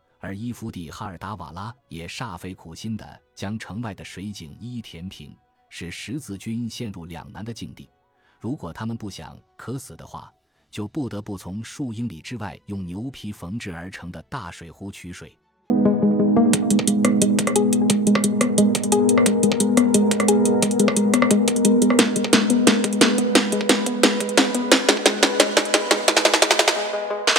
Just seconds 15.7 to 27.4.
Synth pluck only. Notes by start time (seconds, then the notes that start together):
15.70 B3
15.85 G#3
16.02 G#3
16.19 G#3
16.36 A#3
16.53 G#3
16.70 G#3
16.87 G#3
17.04 B3
17.22 G#3
17.56 G#4
17.90 G#3
18.07 G#3
18.24 G#3
18.41 B3
18.58 G#3
18.92 G#4
19.26 G#3
19.43 G#3
19.60 G#3
19.77 B3
19.94 G#3
20.28 G#4
20.62 G#3
20.79 G#3
20.97 G#3
21.14 B3
21.31 G#3
21.65 G#3
21.82 G#3
21.99 G#3
22.16 G#3
22.33 G#3
22.50 B3
22.67 G#3
22.84 G#3
23.01 G#3
23.18 B3
23.35 G#3
23.52 G#3
23.69 G#3
23.86 B3
24.03 G#3
24.21 G#3
24.38 G#3
24.55 B3
24.72 G#3
24.89 G#3
25.06 G#3
25.23 G#3
25.40 G#3
25.57 G#3
25.74 G#3
25.91 G#3
26.08 G#3
26.25 G#3
26.42 G#3
26.59 G#3
26.76 G#3
26.93 G#3
27.10 G#3
27.27 G#3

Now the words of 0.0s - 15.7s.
而伊夫蒂哈尔达瓦拉也煞费苦心地将城外的水井一一填平，使十字军陷入两难的境地。如果他们不想渴死的话，就不得不从数英里之外用牛皮缝制而成的大水壶取水，